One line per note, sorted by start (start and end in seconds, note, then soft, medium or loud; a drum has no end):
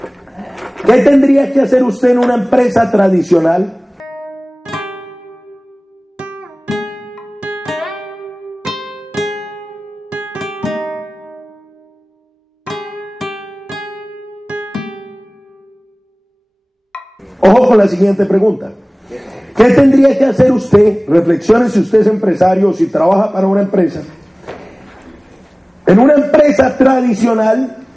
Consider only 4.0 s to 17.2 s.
4.00 6.08 D#4 medium
4.00 6.09 D#4 medium
4.00 4.28 G4 medium
4.65 4.78 G#4 soft
4.65 4.79 G#4 medium
4.72 6.19 G4 medium
4.72 6.77 G4 medium
4.72 taiko rim soft
6.19 6.50 G4 medium
6.50 6.74 D#4 medium
6.68 7.42 G#4 medium
6.68 7.74 G#4 medium
6.68 taiko high medium
7.18 taiko rim soft
7.43 7.71 G#4 medium
7.65 7.90 D#4 medium
7.65 9.20 G4 medium
7.90 9.23 G4 medium
8.65 10.36 C5 medium
8.65 10.38 C5 medium
8.65 taiko rim soft
9.14 9.68 G#4 medium
9.14 10.47 G#4 medium
9.68 10.12 G4 medium
10.12 10.41 G#4 medium
10.35 12.39 G4 medium
10.41 12.45 G4 medium
10.63 12.97 D#4 medium
10.63 13.00 D#4 medium
10.63 taiko high medium
12.66 12.90 G4 medium
12.66 13.27 G#4 medium
12.66 taiko rim medium
12.90 13.69 G#4 medium
13.21 13.78 G4 medium
13.69 14.49 G#4 medium
13.69 14.80 G#4 medium
14.49 14.81 G#4 medium
14.74 16.78 G4 medium
14.74 16.79 G4 medium
14.74 taiko high medium
16.95 taiko rim medium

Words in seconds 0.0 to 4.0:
¿Qué tendría que hacer usted en una empresa tradicional?